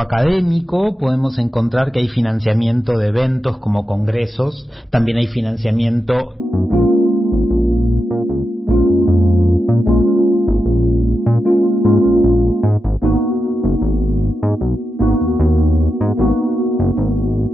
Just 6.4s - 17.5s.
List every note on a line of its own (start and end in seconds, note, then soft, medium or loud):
6.40 6.71 A#3 medium
6.40 6.73 B3 medium
6.40 6.73 D#4 medium
6.40 6.73 F#4 medium
6.53 6.65 F#2 medium
6.70 6.85 A#1 loud
6.70 8.64 G#3 medium
6.70 8.64 A#3 medium
6.70 8.65 C#4 medium
6.70 8.65 F4 loud
7.32 7.44 G#1 loud
7.50 7.99 A#1 medium
8.11 8.23 A#2 loud
8.29 8.43 C#2 medium
8.68 8.82 A#1 medium
8.68 9.82 G#3 medium
8.68 9.83 A#3 medium
8.68 9.83 C#4 medium
8.68 9.84 F4 medium
8.90 9.05 F2 soft
9.08 9.57 F2 medium
9.69 9.81 A#2 medium
9.86 10.01 A#1 loud
9.86 11.40 G#3 medium
9.86 11.41 A#3 medium
9.86 11.41 C#4 medium
9.86 11.42 F4 medium
10.48 10.60 G#1 loud
10.66 11.15 A#1 medium
11.26 11.38 A#2 loud
11.45 11.80 G#3 medium
11.45 11.80 A#3 medium
11.45 11.80 C#4 medium
11.45 11.81 F4 medium
11.84 11.98 G#2 medium
11.84 12.61 G#3 medium
11.84 12.61 A#3 medium
11.84 12.62 C#4 medium
11.84 12.62 F4 medium
12.05 12.20 A#1 soft
12.24 12.50 A#1 medium
12.63 12.77 G#2 loud
12.85 12.96 G#1 loud
13.02 13.17 G#1 loud
13.02 14.95 A#3 medium
13.02 14.96 B3 medium
13.02 14.96 D#4 medium
13.02 14.97 F#4 loud
13.64 13.75 F#1 loud
13.82 14.30 G#1 medium
14.43 14.54 G#2 medium
14.61 14.75 B1 medium
14.99 15.14 G#1 medium
14.99 16.14 A#3 medium
14.99 16.14 B3 medium
14.99 16.15 D#4 medium
14.99 16.15 F#4 loud
15.21 15.36 D#2 soft
15.39 15.88 D#2 medium
16.00 16.12 G#2 medium
16.17 16.32 G#1 loud
16.17 17.54 A#3 medium
16.17 17.54 B3 medium
16.17 17.54 D#4 medium
16.17 17.54 F#4 loud
16.79 16.91 F#1 loud
16.97 17.46 G#1 medium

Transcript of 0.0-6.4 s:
académico, podemos encontrar que hay financiamiento de eventos como congresos, también hay financiamiento